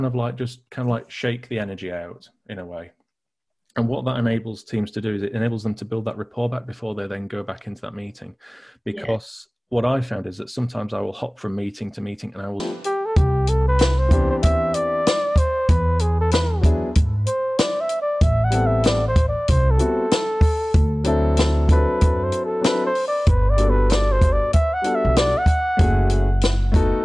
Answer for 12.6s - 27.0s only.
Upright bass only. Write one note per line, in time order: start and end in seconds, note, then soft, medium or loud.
13.17 14.26 C2 loud
14.44 14.72 E2 medium
15.69 16.79 E2 loud
16.96 17.24 G#2 medium
18.22 19.32 A1 loud
19.49 19.77 C2 loud
20.75 21.84 D2 loud
22.02 22.30 F#2 medium
23.27 24.37 G1 loud
25.05 25.33 B1 medium
25.80 26.90 F#1 loud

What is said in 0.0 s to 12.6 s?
of like just kind of like shake the energy out in a way. And what that enables teams to do is it enables them to build that rapport back before they then go back into that meeting, because what I found is that sometimes I will hop from meeting to meeting and I will